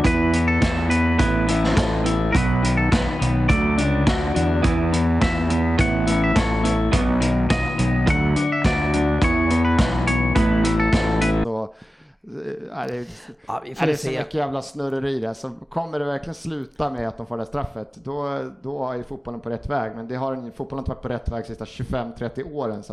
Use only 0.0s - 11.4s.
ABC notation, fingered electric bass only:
X:1
M:4/4
L:1/16
Q:1/4=105
K:Alyd
V:1 name="Fingered electric bass" clef=bass
z4 E,,4 A,,,4 A,,,4 | B,,,4 B,,, z B,,,2 =D,,2 C,,2 D,,2 E,,2 | E,,4 E,,4 A,,,4 A,,,4 | B,,,4 z2 B,,,2 =D,,2 z2 D,,4 |
E,,4 B,,,4 A,,,4 A,,,4 |]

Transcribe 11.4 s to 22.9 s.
Och, det, är, Ja, vi är det så mycket jävla snurreri där. Så kommer det verkligen sluta med att de får det straffet, då, då är fotbollen på rätt väg. Men det har, fotbollen har inte varit på rätt väg de sista 25-30 åren, så